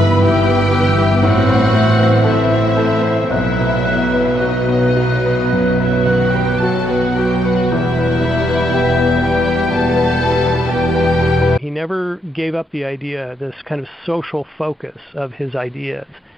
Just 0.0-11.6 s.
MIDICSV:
0, 0, Header, 1, 10, 480
1, 0, Start_track
1, 0, Key_signature, 1, "minor"
1, 0, Tempo, 993377
1, 1091, Tempo, 1047120
1, 1571, Time_signature, 4, 2, 24, 8
1, 1571, Tempo, 1102941
1, 3491, Tempo, 1008403
1, 4451, Tempo, 964630
1, 5369, End_track
2, 0, Start_track
2, 0, Title_t, "Flute"
2, 0, Program_c, 0, 73
2, 0, Note_on_c, 0, 88, 57
2, 109, Note_off_c, 0, 88, 0
2, 126, Note_on_c, 0, 88, 58
2, 591, Note_off_c, 0, 88, 0
2, 594, Note_on_c, 0, 88, 57
2, 1075, Note_off_c, 0, 88, 0
2, 1082, Note_on_c, 0, 88, 50
2, 1557, Note_off_c, 0, 88, 0
2, 1567, Note_on_c, 0, 90, 42
2, 2040, Note_off_c, 0, 90, 0
2, 2046, Note_on_c, 0, 90, 44
2, 3320, Note_off_c, 0, 90, 0
2, 3479, Note_on_c, 0, 91, 49
2, 4908, Note_off_c, 0, 91, 0
2, 4933, Note_on_c, 0, 91, 46
2, 5369, Note_off_c, 0, 91, 0
2, 5369, End_track
3, 0, Start_track
3, 0, Title_t, "Violin section"
3, 0, Program_c, 1, 48
3, 0, Note_on_c, 1, 83, 75
3, 108, Note_off_c, 1, 83, 0
3, 127, Note_on_c, 1, 79, 71
3, 603, Note_off_c, 1, 79, 0
3, 604, Note_on_c, 1, 78, 72
3, 1090, Note_off_c, 1, 78, 0
3, 1094, Note_on_c, 1, 76, 60
3, 1563, Note_off_c, 1, 76, 0
3, 1568, Note_on_c, 1, 76, 58
3, 2040, Note_off_c, 1, 76, 0
3, 2054, Note_on_c, 1, 75, 50
3, 2652, Note_off_c, 1, 75, 0
3, 2653, Note_on_c, 1, 76, 46
3, 2768, Note_off_c, 1, 76, 0
3, 2771, Note_on_c, 1, 78, 46
3, 2884, Note_on_c, 1, 79, 47
3, 2889, Note_off_c, 1, 78, 0
3, 3001, Note_on_c, 1, 81, 50
3, 3005, Note_off_c, 1, 79, 0
3, 3124, Note_on_c, 1, 78, 44
3, 3125, Note_off_c, 1, 81, 0
3, 3249, Note_off_c, 1, 78, 0
3, 3254, Note_on_c, 1, 79, 46
3, 3371, Note_on_c, 1, 78, 45
3, 3374, Note_off_c, 1, 79, 0
3, 3489, Note_off_c, 1, 78, 0
3, 3492, Note_on_c, 1, 76, 61
3, 4201, Note_off_c, 1, 76, 0
3, 4217, Note_on_c, 1, 79, 59
3, 4448, Note_on_c, 1, 81, 65
3, 4452, Note_off_c, 1, 79, 0
3, 4933, Note_off_c, 1, 81, 0
3, 4935, Note_on_c, 1, 79, 63
3, 5369, Note_off_c, 1, 79, 0
3, 5369, End_track
4, 0, Start_track
4, 0, Title_t, "Clarinet"
4, 0, Program_c, 2, 71
4, 0, Note_on_c, 2, 71, 60
4, 106, Note_off_c, 2, 71, 0
4, 122, Note_on_c, 2, 71, 58
4, 606, Note_on_c, 2, 72, 57
4, 613, Note_off_c, 2, 71, 0
4, 1091, Note_off_c, 2, 72, 0
4, 1093, Note_on_c, 2, 72, 48
4, 1570, Note_on_c, 2, 71, 44
4, 1577, Note_off_c, 2, 72, 0
4, 2042, Note_off_c, 2, 71, 0
4, 2045, Note_on_c, 2, 71, 48
4, 3319, Note_off_c, 2, 71, 0
4, 3490, Note_on_c, 2, 71, 48
4, 4915, Note_off_c, 2, 71, 0
4, 4931, Note_on_c, 2, 71, 48
4, 5369, Note_off_c, 2, 71, 0
4, 5369, End_track
5, 0, Start_track
5, 0, Title_t, "Grand piano"
5, 0, Program_c, 3, 0
5, 0, Control_c, 3, 64, 127
5, 0, Note_on_c, 3, 43, 63
5, 0, Note_on_c, 3, 64, 53
5, 0, Note_on_c, 3, 71, 44
5, 77, Note_off_c, 3, 64, 0
5, 111, Note_on_c, 3, 64, 50
5, 196, Note_off_c, 3, 71, 0
5, 237, Note_on_c, 3, 59, 47
5, 311, Note_off_c, 3, 64, 0
5, 360, Note_on_c, 3, 71, 50
5, 433, Note_off_c, 3, 59, 0
5, 472, Note_on_c, 3, 64, 45
5, 553, Note_off_c, 3, 71, 0
5, 579, Note_off_c, 3, 43, 0
5, 593, Note_on_c, 3, 45, 56
5, 598, Note_off_c, 3, 64, 0
5, 614, Control_c, 3, 64, 0
5, 704, Control_c, 3, 64, 127
5, 719, Note_on_c, 3, 72, 48
5, 838, Note_on_c, 3, 64, 47
5, 916, Note_off_c, 3, 72, 0
5, 968, Note_on_c, 3, 72, 38
5, 1038, Note_off_c, 3, 64, 0
5, 1080, Note_on_c, 3, 69, 44
5, 1161, Note_off_c, 3, 72, 0
5, 1203, Note_on_c, 3, 64, 38
5, 1274, Note_off_c, 3, 69, 0
5, 1323, Note_on_c, 3, 69, 40
5, 1396, Note_off_c, 3, 64, 0
5, 1439, Note_on_c, 3, 72, 43
5, 1519, Note_off_c, 3, 69, 0
5, 1547, Note_off_c, 3, 45, 0
5, 1567, Note_off_c, 3, 72, 0
5, 1570, Note_on_c, 3, 35, 40
5, 1580, Control_c, 3, 64, 0
5, 1653, Control_c, 3, 64, 127
5, 1692, Note_on_c, 3, 71, 36
5, 1811, Note_on_c, 3, 59, 37
5, 1883, Note_off_c, 3, 71, 0
5, 1931, Note_on_c, 3, 71, 34
5, 2003, Note_off_c, 3, 59, 0
5, 2049, Note_on_c, 3, 66, 34
5, 2124, Note_off_c, 3, 71, 0
5, 2167, Note_on_c, 3, 59, 33
5, 2243, Note_off_c, 3, 66, 0
5, 2291, Note_on_c, 3, 66, 33
5, 2362, Note_off_c, 3, 59, 0
5, 2417, Note_on_c, 3, 71, 36
5, 2483, Note_off_c, 3, 66, 0
5, 2514, Note_off_c, 3, 35, 0
5, 2537, Note_on_c, 3, 42, 34
5, 2605, Note_off_c, 3, 71, 0
5, 2653, Note_on_c, 3, 71, 32
5, 2724, Note_off_c, 3, 42, 0
5, 2775, Note_on_c, 3, 59, 36
5, 2841, Note_off_c, 3, 71, 0
5, 2896, Note_on_c, 3, 71, 32
5, 2963, Note_off_c, 3, 59, 0
5, 3014, Note_on_c, 3, 66, 36
5, 3084, Note_off_c, 3, 71, 0
5, 3135, Note_on_c, 3, 59, 33
5, 3205, Note_off_c, 3, 66, 0
5, 3259, Note_on_c, 3, 66, 34
5, 3328, Note_off_c, 3, 59, 0
5, 3376, Note_on_c, 3, 71, 38
5, 3448, Note_off_c, 3, 66, 0
5, 3492, Note_off_c, 3, 71, 0
5, 3492, Note_on_c, 3, 40, 45
5, 3498, Control_c, 3, 64, 0
5, 3592, Control_c, 3, 64, 127
5, 3618, Note_on_c, 3, 71, 41
5, 3742, Note_on_c, 3, 59, 38
5, 3810, Note_off_c, 3, 71, 0
5, 3859, Note_on_c, 3, 71, 39
5, 3931, Note_off_c, 3, 59, 0
5, 3975, Note_on_c, 3, 67, 42
5, 4049, Note_off_c, 3, 71, 0
5, 4094, Note_on_c, 3, 59, 38
5, 4166, Note_off_c, 3, 67, 0
5, 4209, Note_on_c, 3, 67, 41
5, 4285, Note_off_c, 3, 59, 0
5, 4325, Note_on_c, 3, 71, 42
5, 4401, Note_off_c, 3, 67, 0
5, 4433, Note_off_c, 3, 40, 0
5, 4440, Note_on_c, 3, 47, 41
5, 4520, Note_off_c, 3, 71, 0
5, 4563, Note_on_c, 3, 71, 41
5, 4641, Note_off_c, 3, 47, 0
5, 4693, Note_on_c, 3, 59, 41
5, 4762, Note_off_c, 3, 71, 0
5, 4817, Note_on_c, 3, 71, 38
5, 4886, Note_off_c, 3, 59, 0
5, 4927, Note_on_c, 3, 67, 46
5, 5007, Note_off_c, 3, 71, 0
5, 5052, Note_on_c, 3, 59, 37
5, 5121, Note_off_c, 3, 67, 0
5, 5172, Note_on_c, 3, 67, 40
5, 5243, Note_off_c, 3, 59, 0
5, 5286, Note_on_c, 3, 71, 45
5, 5362, Note_off_c, 3, 67, 0
5, 5369, Note_off_c, 3, 71, 0
5, 5369, End_track
6, 0, Start_track
6, 0, Title_t, "Violin section"
6, 0, Program_c, 4, 48
6, 0, Note_on_c, 4, 71, 74
6, 107, Note_off_c, 4, 71, 0
6, 126, Note_on_c, 4, 67, 65
6, 603, Note_off_c, 4, 67, 0
6, 603, Note_on_c, 4, 66, 60
6, 1090, Note_off_c, 4, 66, 0
6, 1090, Note_on_c, 4, 64, 48
6, 1566, Note_off_c, 4, 64, 0
6, 1572, Note_on_c, 4, 64, 54
6, 2042, Note_off_c, 4, 64, 0
6, 2059, Note_on_c, 4, 63, 39
6, 2654, Note_off_c, 4, 63, 0
6, 2655, Note_on_c, 4, 64, 38
6, 2771, Note_off_c, 4, 64, 0
6, 2775, Note_on_c, 4, 66, 40
6, 2890, Note_on_c, 4, 67, 42
6, 2891, Note_off_c, 4, 66, 0
6, 3002, Note_on_c, 4, 69, 39
6, 3009, Note_off_c, 4, 67, 0
6, 3125, Note_on_c, 4, 66, 43
6, 3126, Note_off_c, 4, 69, 0
6, 3246, Note_on_c, 4, 67, 38
6, 3249, Note_off_c, 4, 66, 0
6, 3368, Note_on_c, 4, 66, 42
6, 3371, Note_off_c, 4, 67, 0
6, 3485, Note_off_c, 4, 66, 0
6, 3490, Note_on_c, 4, 64, 61
6, 4214, Note_off_c, 4, 64, 0
6, 4216, Note_on_c, 4, 67, 48
6, 4443, Note_on_c, 4, 69, 60
6, 4451, Note_off_c, 4, 67, 0
6, 4914, Note_on_c, 4, 67, 53
6, 4931, Note_off_c, 4, 69, 0
6, 5369, Note_off_c, 4, 67, 0
6, 5369, End_track
7, 0, Start_track
7, 0, Title_t, "French horn section"
7, 0, Program_c, 5, 60
7, 0, Note_on_c, 5, 52, 60
7, 0, Note_on_c, 5, 59, 48
7, 588, Note_off_c, 5, 59, 0
7, 591, Note_on_c, 5, 60, 50
7, 1489, Note_off_c, 5, 52, 0
7, 1489, Note_off_c, 5, 60, 0
7, 1567, Note_on_c, 5, 54, 47
7, 1567, Note_on_c, 5, 59, 44
7, 3320, Note_off_c, 5, 54, 0
7, 3338, Note_off_c, 5, 59, 0
7, 3484, Note_on_c, 5, 59, 49
7, 3488, Note_on_c, 5, 55, 45
7, 5369, Note_off_c, 5, 55, 0
7, 5369, Note_off_c, 5, 59, 0
7, 5369, End_track
8, 0, Start_track
8, 0, Title_t, "Viola section"
8, 0, Program_c, 6, 48
8, 0, Note_on_c, 6, 52, 48
8, 0, Note_on_c, 6, 59, 48
8, 354, Note_off_c, 6, 59, 0
8, 355, Note_off_c, 6, 52, 0
8, 362, Note_on_c, 6, 52, 43
8, 363, Note_on_c, 6, 59, 45
8, 591, Note_off_c, 6, 52, 0
8, 597, Note_on_c, 6, 52, 46
8, 598, Note_off_c, 6, 59, 0
8, 599, Note_on_c, 6, 60, 48
8, 834, Note_off_c, 6, 60, 0
8, 836, Note_off_c, 6, 52, 0
8, 840, Note_on_c, 6, 60, 46
8, 843, Note_on_c, 6, 52, 47
8, 1312, Note_off_c, 6, 52, 0
8, 1313, Note_off_c, 6, 60, 0
8, 1318, Note_on_c, 6, 52, 35
8, 1318, Note_on_c, 6, 60, 37
8, 1561, Note_off_c, 6, 52, 0
8, 1561, Note_off_c, 6, 60, 0
8, 1806, Note_on_c, 6, 54, 36
8, 1806, Note_on_c, 6, 59, 35
8, 2281, Note_off_c, 6, 54, 0
8, 2281, Note_off_c, 6, 59, 0
8, 2288, Note_on_c, 6, 54, 34
8, 2288, Note_on_c, 6, 59, 36
8, 2757, Note_off_c, 6, 54, 0
8, 2757, Note_off_c, 6, 59, 0
8, 2764, Note_on_c, 6, 59, 35
8, 2765, Note_on_c, 6, 54, 37
8, 3236, Note_off_c, 6, 54, 0
8, 3238, Note_off_c, 6, 59, 0
8, 3241, Note_on_c, 6, 54, 33
8, 3243, Note_on_c, 6, 59, 30
8, 3478, Note_off_c, 6, 59, 0
8, 3480, Note_off_c, 6, 54, 0
8, 3482, Note_on_c, 6, 52, 36
8, 3483, Note_on_c, 6, 59, 39
8, 3714, Note_off_c, 6, 52, 0
8, 3715, Note_off_c, 6, 59, 0
8, 3722, Note_on_c, 6, 55, 37
8, 3724, Note_on_c, 6, 64, 35
8, 3969, Note_off_c, 6, 55, 0
8, 3970, Note_off_c, 6, 64, 0
8, 3970, Note_on_c, 6, 52, 42
8, 3970, Note_on_c, 6, 59, 40
8, 4203, Note_on_c, 6, 64, 37
8, 4208, Note_on_c, 6, 55, 36
8, 4211, Note_off_c, 6, 52, 0
8, 4211, Note_off_c, 6, 59, 0
8, 4443, Note_on_c, 6, 59, 43
8, 4445, Note_off_c, 6, 64, 0
8, 4446, Note_on_c, 6, 52, 42
8, 4447, Note_off_c, 6, 55, 0
8, 4673, Note_off_c, 6, 59, 0
8, 4675, Note_off_c, 6, 52, 0
8, 4682, Note_on_c, 6, 55, 37
8, 4682, Note_on_c, 6, 64, 36
8, 4924, Note_on_c, 6, 52, 44
8, 4928, Note_on_c, 6, 59, 38
8, 4929, Note_off_c, 6, 55, 0
8, 4929, Note_off_c, 6, 64, 0
8, 5157, Note_on_c, 6, 55, 37
8, 5157, Note_on_c, 6, 64, 38
8, 5167, Note_off_c, 6, 52, 0
8, 5169, Note_off_c, 6, 59, 0
8, 5369, Note_off_c, 6, 55, 0
8, 5369, Note_off_c, 6, 64, 0
8, 5369, End_track
9, 0, Start_track
9, 0, Title_t, "Cello section"
9, 0, Program_c, 7, 48
9, 0, Note_on_c, 7, 43, 58
9, 71, Note_off_c, 7, 43, 0
9, 126, Note_on_c, 7, 43, 66
9, 547, Note_off_c, 7, 43, 0
9, 604, Note_on_c, 7, 45, 53
9, 1032, Note_off_c, 7, 45, 0
9, 1092, Note_on_c, 7, 45, 52
9, 1513, Note_off_c, 7, 45, 0
9, 1568, Note_on_c, 7, 47, 45
9, 1993, Note_off_c, 7, 47, 0
9, 2051, Note_on_c, 7, 47, 48
9, 2751, Note_off_c, 7, 47, 0
9, 2766, Note_on_c, 7, 51, 43
9, 3004, Note_on_c, 7, 54, 43
9, 3006, Note_off_c, 7, 51, 0
9, 3479, Note_off_c, 7, 54, 0
9, 3483, Note_on_c, 7, 40, 49
9, 3916, Note_off_c, 7, 40, 0
9, 3972, Note_on_c, 7, 40, 51
9, 4393, Note_off_c, 7, 40, 0
9, 4448, Note_on_c, 7, 40, 47
9, 4877, Note_off_c, 7, 40, 0
9, 4935, Note_on_c, 7, 40, 54
9, 5353, Note_off_c, 7, 40, 0
9, 5369, End_track
10, 0, Start_track
10, 0, Title_t, "Double bass section"
10, 0, Program_c, 8, 48
10, 0, Note_on_c, 8, 31, 61
10, 74, Note_off_c, 8, 31, 0
10, 126, Note_on_c, 8, 31, 60
10, 547, Note_off_c, 8, 31, 0
10, 605, Note_on_c, 8, 33, 51
10, 1032, Note_off_c, 8, 33, 0
10, 1093, Note_on_c, 8, 33, 51
10, 1513, Note_off_c, 8, 33, 0
10, 1567, Note_on_c, 8, 35, 45
10, 1992, Note_off_c, 8, 35, 0
10, 2046, Note_on_c, 8, 35, 42
10, 2473, Note_off_c, 8, 35, 0
10, 2528, Note_on_c, 8, 35, 37
10, 2949, Note_off_c, 8, 35, 0
10, 3003, Note_on_c, 8, 35, 41
10, 3433, Note_off_c, 8, 35, 0
10, 3487, Note_on_c, 8, 28, 47
10, 3918, Note_off_c, 8, 28, 0
10, 3972, Note_on_c, 8, 28, 45
10, 4393, Note_off_c, 8, 28, 0
10, 4448, Note_on_c, 8, 28, 47
10, 4877, Note_off_c, 8, 28, 0
10, 4932, Note_on_c, 8, 28, 49
10, 5352, Note_off_c, 8, 28, 0
10, 5369, End_track
0, 0, End_of_file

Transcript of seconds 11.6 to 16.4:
He never gave up the idea, this kind of social focus of his ideas.